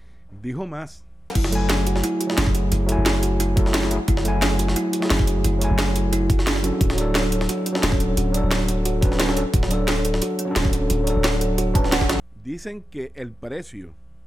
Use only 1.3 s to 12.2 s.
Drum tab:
CC |x---------------|----------------|----------------|----------------|
HH |x-x-x-x-x-x-x-x-|x-x-x-x-x-x-x-x-|x-x-x-x-x-x-x-x-|x-x-x-x-x-x-x-x-|
SD |-o--o--o---oo---|----o------ooo--|-o--o--o---oo---|----o------ooo--|
BD |o------------o--|----------o-----|o------------o--|----------o-----|

CC |----------------|----------------|----------------|----------------|
HH |x-x-x-x-x-x-x-x-|x-x-x-x-x-x-x-x-|x-x-x-x-x-x-x-x-|x-x-x-x-x-x-x-x-|
SD |-o--o--o---oo---|----o------ooo--|-o--o--o----o---|----o------oooo-|
BD |o------------o--|----------o-----|o------------o--|----------o--o--|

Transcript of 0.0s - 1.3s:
Dijo más,